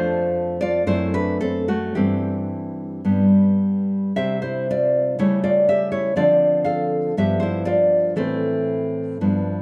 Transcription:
nylon-string guitar
Already playing: F2 A3 D4 F4 C5
0.61 F4 D5
0.87 F#2 A3 C4 E4 C5
1.14 D4 B4
1.41 C4 A4
1.68 A3 F#4
1.95 G2 E3 C4 G4
3.05 G2 G3 B3
4.16 C3 G3 C4 G4 E5
4.42 E4 C5
4.71 F4 D5
5.19 C#3 G3 A3 E4 C#5
5.44 F4 D5
5.69 G4 E5
5.92 E4 C#5
6.16 D3 F3 C4 F4 D5
6.64 A4 F5
7.17 G2 F3 B3 G4 E5
7.40 E4 C5
7.65 F4 D5
8.16 A2 E3 C4 A4
9.21 G2 F3 B3

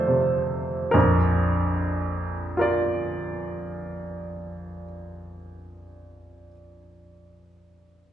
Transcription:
grand piano
Already playing: F2 D#3 F3 A3 F4 A4 C5
0.07 C3
0.91 A#1 F2 A#4
2.57 F4 A#4
2.61 D5

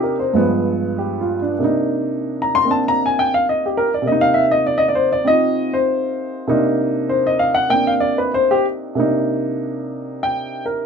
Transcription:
upright piano
Already playing: C3 A#3 D4 D#4 G4
0.03 A#4
0.19 C5
0.33 G2 F3 G#3 B3
0.98 G4
1.21 F4
1.42 D4
1.59 C3 A#3 D4
1.64 D#4
2.42 A#5
2.55 C6
2.65 A#3 C4 D4
2.71 A5
2.88 A#5
3.06 G#5
3.19 G5
3.34 F5
3.49 D#5
3.66 G4
3.77 A#4
3.94 D5
4.02 C3 A#3
4.07 D#5
4.12 D#4
4.21 F5
4.34 E5
4.51 D#5
4.67 D5
4.78 D#5
4.88 D5
4.95 C5
5.13 D5
5.24 C4 D#4 D#5
5.28 F4
5.74 C5
6.47 C3 A#3 D4 D#4
7.09 C5
7.27 D#5
7.39 F5
7.55 F#5
7.69 A#3 C4 G5
7.73 D4
7.87 F5
8.00 D5
8.18 B4
8.34 C5
8.51 G4
8.95 C3 A#3 D4
9.00 D#4
10.23 G5
10.66 A#4

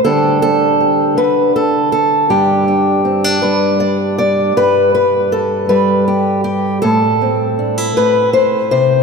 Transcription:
steel-string acoustic guitar
0.05 D3 G3 D4 G4 A4
0.42 A4
0.80 G4
1.17 D3 B4
1.56 A4
1.92 A4
2.30 G2 G3 D4 G4
2.68 D4
3.05 C4
3.24 D4
3.42 G3 B4
3.80 D5
4.18 D4 D5
4.56 G2 B4
4.95 B4
5.32 A4
5.69 G3 B4
6.08 G4
6.44 G4
6.82 A2 A4
7.22 C4
7.59 D4
7.78 E4
7.96 A2 B4
8.33 C5
8.71 C3 C5

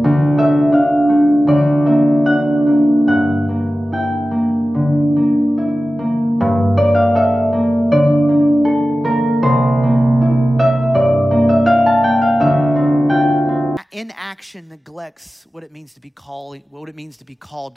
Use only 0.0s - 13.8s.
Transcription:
harp
Already playing: C5 D5
0.04 D2
0.37 A3 E5
0.72 D4 F5
1.09 A3
1.47 D2 D5
1.86 A#3 E5
2.25 D4 F#5
2.67 A#3
3.07 G2 F#5
3.49 A#3
3.92 E4 G5
4.31 A#3
4.74 D3
5.16 A#3
5.58 E4
5.99 A#3
6.41 G2
6.77 A#3 D5
6.95 F5
7.15 A4 E5
7.53 A#3
7.92 D3 D5
8.29 A#3
8.65 A4
9.04 A#3 A#4
9.43 C2 C5
9.83 A#3
10.21 E4
10.59 A#3 E5
10.94 G2 D5
11.31 A#3
11.49 E5
11.66 E4 F5
11.86 A5
12.03 A#3 G5
12.21 F5
12.40 D2 E5
12.76 C4
13.10 F4 G5
13.48 C4

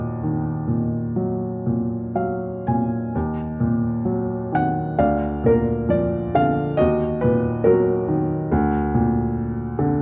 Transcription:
felt piano
Already playing: D#2 A#2 F#4 D#5
0.23 D#3
0.67 A#2
1.16 F#3
1.66 A#2
2.15 F#3 F5
2.67 A#2 G#5
3.15 D#2
3.60 A#2
4.05 F#3
4.52 D#3 F#5
4.98 D2 D5 F5
5.44 A#2 A#4
5.89 F3 D5
6.35 D3 F5
6.77 D#2 F#4 D#5
7.21 A#2 B4
7.64 F#3 F#4 A#4
8.08 D#3
8.52 D2
8.94 A#2
9.79 D3

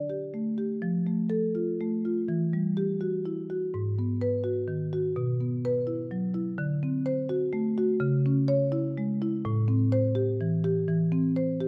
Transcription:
marimba
Already playing: D3 D5
0.10 G4
0.34 A3
0.58 G4
0.82 F3
1.07 A3
1.30 A4
1.55 F4
1.81 A3
2.05 F4
2.28 E3
2.53 G3
2.77 G4
3.01 F#4
3.26 E4
3.50 F#4
3.74 G#2
3.99 B3
4.21 B4
4.44 F#4
4.68 D#3
4.93 F#4
5.16 B2
5.40 B3
5.65 B4
5.87 E4
6.11 F#3
6.34 E4
6.58 D3
6.83 C4
7.06 C5
7.29 F#4
7.53 A3
7.78 F#4
8.00 C#3
8.26 C#4
8.48 C#5
8.72 E4
8.98 G#3
9.22 E4
9.45 A2
9.68 C4
9.92 C5
10.15 G4
10.41 E3
10.64 G4
10.88 E3
11.12 C4
11.36 C5
11.60 G4

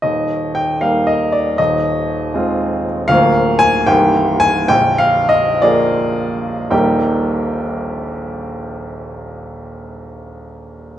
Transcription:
grand piano
0.02 D#1 D#2 D#5
0.55 G5
0.81 G3 A#3 D#4 F5
1.07 D#5
1.32 D5
1.58 D#1 D#2 D#5
2.34 G#3 C4 F4
3.08 D1 D2 F3 A#3 A#4 F5
3.59 G#5
3.87 C1 C2 D#3 A#3 G4 G5
4.40 G#5
4.68 A#0 A#1 G5
4.98 F5
5.29 D#5
5.62 F3 A#3 G#4 D5
6.71 D#1 A#1 G3 A#3 D#4 G4 G5

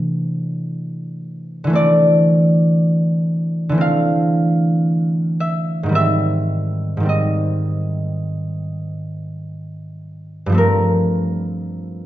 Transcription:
harp
Already playing: C3 E3 A3 D4 C5 D5
1.64 D3 E3
1.70 A3 C4
1.75 D5
3.69 D3 E3
3.74 A3 C4
3.81 F5
5.40 E5
5.83 G#2 D#3
5.89 G3 C4
5.95 E5
6.97 G#2 D#3
7.03 G3 C4
7.09 D#5
10.46 G2 F3
10.52 A3 C4
10.58 A#4

